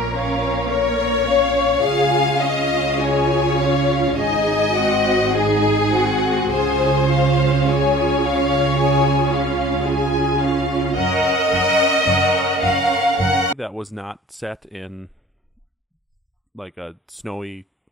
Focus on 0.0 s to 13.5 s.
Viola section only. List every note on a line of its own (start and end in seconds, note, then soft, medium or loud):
0.10 0.69 C#4 soft
0.10 0.69 C#5 soft
0.68 1.25 A#3 soft
0.68 1.25 A#4 soft
1.24 1.82 C#4 soft
1.24 1.82 C#5 soft
1.81 2.37 F4 soft
1.81 2.37 G#4 soft
2.41 3.00 C#4 soft
2.41 2.98 F4 soft
3.00 3.57 F4 soft
3.00 3.59 G#4 soft
3.59 4.17 C#4 soft
3.59 4.17 F4 soft
4.18 4.72 D#4 soft
4.18 4.72 G#4 soft
4.76 5.34 C4 soft
4.76 5.34 F#4 soft
5.34 5.93 D#4 soft
5.34 5.93 G#4 soft
5.93 6.51 C4 soft
5.93 6.51 F#4 soft
6.52 7.05 F4 soft
6.52 7.05 G#4 soft
7.09 7.66 C#4 soft
7.09 7.65 F4 soft
7.66 8.22 F4 soft
7.66 8.22 G#4 soft
8.23 8.78 C#4 soft
8.23 8.76 F4 soft
8.77 9.27 F4 soft
8.77 9.27 G#4 soft
9.30 9.85 C#4 soft
9.30 9.83 F4 soft
9.84 10.38 F4 soft
9.84 10.40 G#4 soft
10.39 10.94 C#4 soft
10.39 10.95 F4 soft
10.95 11.49 C#4 soft
10.95 11.48 A#4 medium
11.49 12.04 C#4 soft
11.49 12.04 A#4 soft
12.05 12.59 C#4 soft
12.05 12.59 A#4 soft
12.60 13.15 C#4 soft
12.60 13.15 A#4 soft
13.16 13.53 C#4 soft
13.16 13.53 A#4 soft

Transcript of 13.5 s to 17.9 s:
that was not set in like a snowy